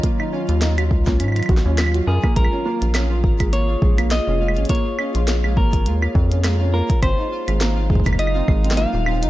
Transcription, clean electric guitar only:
X:1
M:4/4
L:1/8
Q:"Swing 16ths" 1/4=103
K:Bbm
V:1 name="Clean electric guitar"
d6 z A | B4 d2 e2 | d3 B3 z B | c4 e2 f2 |]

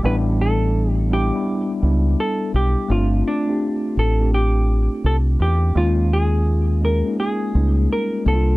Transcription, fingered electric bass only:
X:1
M:4/4
L:1/16
Q:"Swing 16ths" 1/4=84
K:Eblyd
V:1 name="Fingered electric bass" clef=bass
A,,,6- A,,, z3 ^C,,2 z2 =B,,, z | G,,,2 z4 A,,,4- A,,, z C,,2 =E,,2 | E,,6- E,, z3 _D,,2 z2 C,,2 |]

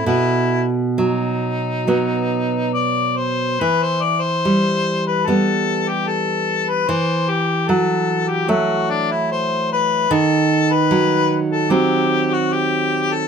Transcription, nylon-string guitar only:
X:1
M:4/4
L:1/8
Q:1/4=74
K:Em
V:1 name="Nylon-string guitar" clef=bass
B,,2 F,2 [F,B,]4 | E,2 G,2 [G,B,]4 | E,2 F,2 [F,A,]4 | ^D,2 F,2 [F,C]4 |]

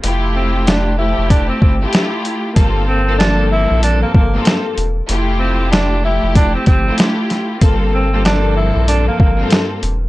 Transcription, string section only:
X:1
M:4/4
L:1/16
Q:"Swing 16ths" 1/4=95
K:Gdor
V:1 name="String section"
[A,EFG]6 [F,A,EG]4- [F,A,EG] [A,EFG]4- [A,EFG] | [G,,B,CFA]3 [G,,B,CFA] [G,,F,B,CA]6 z [G,,B,CFA]3 z2 | [A,EFG]6 [F,A,EG]4- [F,A,EG] [A,EFG]4- [A,EFG] | [G,,B,CFA]3 [G,,B,CFA] [F,B,CA]6 z [G,,B,CFA]3 z2 |]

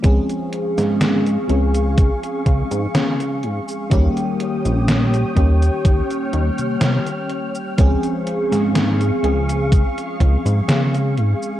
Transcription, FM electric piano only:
X:1
M:4/4
L:1/8
Q:1/4=62
K:Dblyd
V:1 name="FM electric piano"
[F,A,CDA]3 [F,A,CDA]4- [F,A,CDA] | [E,G,B,DG]3 [E,G,B,DG]4- [E,G,B,DG] | [F,A,CDA]3 [F,A,CDA]4- [F,A,CDA] |]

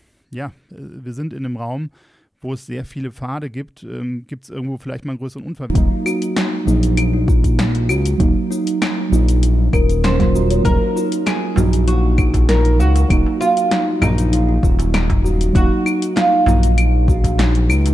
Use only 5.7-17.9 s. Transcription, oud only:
X:1
M:4/4
L:1/8
Q:1/4=98
K:Ebm
V:1 name="Oud"
z8 | z6 =c2 | B2 A2 G2 B G- | G F2 E3 E2 |
G2 F E4- E |]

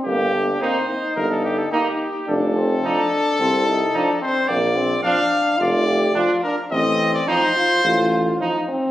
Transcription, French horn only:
X:1
M:4/4
L:1/8
Q:1/4=108
K:Fmix
V:1 name="French horn"
B, D C E3 E z | D C D2 C E D C | B, C D2 F G F D | C2 E F F2 E C |]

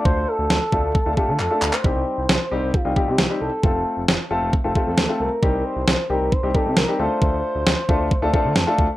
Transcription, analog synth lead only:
X:1
M:4/4
L:1/16
Q:1/4=134
K:Cdor
V:1 name="Analog synth lead"
c2 A8 G A A3 c | c8 F3 G3 A2- | A2 z8 G A A2 B2- | B2 c4 B2 c2 A2 B2 c2 |
c12 z4 |]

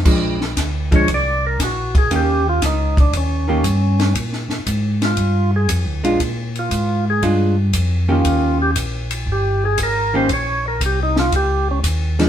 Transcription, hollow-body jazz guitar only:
X:1
M:4/4
L:1/8
Q:"Swing" 1/4=117
K:Eb
V:1 name="Hollow-body jazz guitar"
[F,A,D] z2 [F,A,D] z4 | [E,B,_DG] z4 [E,B,DG] z2 | z6 z [A,DF] | z4 [A,DF] z2 [E,B,_DG]- |
[E,B,_DG]2 z4 z [E,B,DG] | z6 z [F,A,D] |]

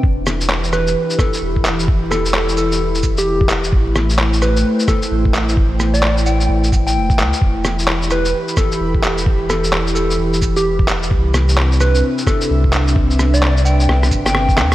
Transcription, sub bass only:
X:1
M:4/4
L:1/16
Q:"Swing 16ths" 1/4=130
K:Em
V:1 name="Sub bass" clef=bass
E,,,8 z4 E,,,4 | E,,,8 E,,,2 E,,,6 | A,,,8 z4 A,,,4 | A,,,8 A,,,4 E,,,2 D,, z |
E,,,8 z4 E,,,4 | E,,,8 E,,,2 E,,,6 | C,,8 z4 C,,4 | C,,8 C,,2 G,,,4 E,, z |]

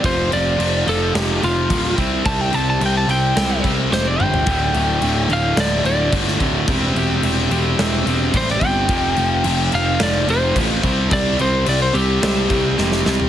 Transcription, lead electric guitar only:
X:1
M:4/4
L:1/16
Q:1/4=108
K:Cmix
V:1 name="Lead electric guitar"
c2 d4 A2 G2 F4 z2 | a g a a g a g4 z2 c d g2- | g6 f2 d2 d2 z4 | z12 c d g2- |
g6 f2 d2 c2 z4 | d2 c2 d c G8- G2 |]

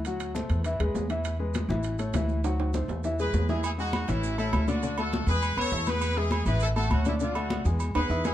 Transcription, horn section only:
X:1
M:4/4
L:1/8
Q:1/4=202
K:E
V:1 name="Horn section"
z8 | z8 | z4 z [GB]2 [EG] | [EG] [DF]2 [CE]2 [CE]2 [=DF]- |
[=DF] [FA]2 [GB]2 [Ac]2 [GB]- | [GB] [EG]2 [GB] [EA] [FA] [CF] [CE] | [=DF]3 z2 [GB]2 [EG] |]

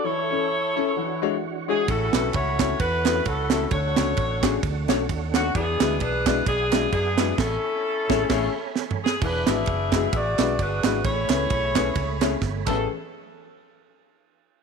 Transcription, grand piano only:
X:1
M:4/4
L:1/8
Q:"Swing" 1/4=131
K:A
V:1 name="Grand piano"
z [CEA] z [CEA] z [G,DEFc] z [G,DEFc] | z [A,CEFB] z [A,CEFc] z [A,CEFB] z [A,CEFA] | z [A,CDFc] z [A,CDFG] z [A,CDFc] z [A,CDFc] | z [G,DEFB] z [G,DEFd] z [G,DEFd] z [G,DEFB] |
z3 [A,CEGc] [A,CEGc] z3 | z [G,DEFB] z [G,DEFG] z [G,DEFB] z [G,DEFB] | z [A,CEGB] z [A,CEGB] z [A,CEGc] z [A,CGB] | z8 |]
V:2 name="Grand piano" clef=bass
E,3 z E,3 z | A,,3 z4 z | D,3 z4 z | E,3 z4 z |
z8 | E,3 z4 z | A,,3 z4 A,,, | z8 |]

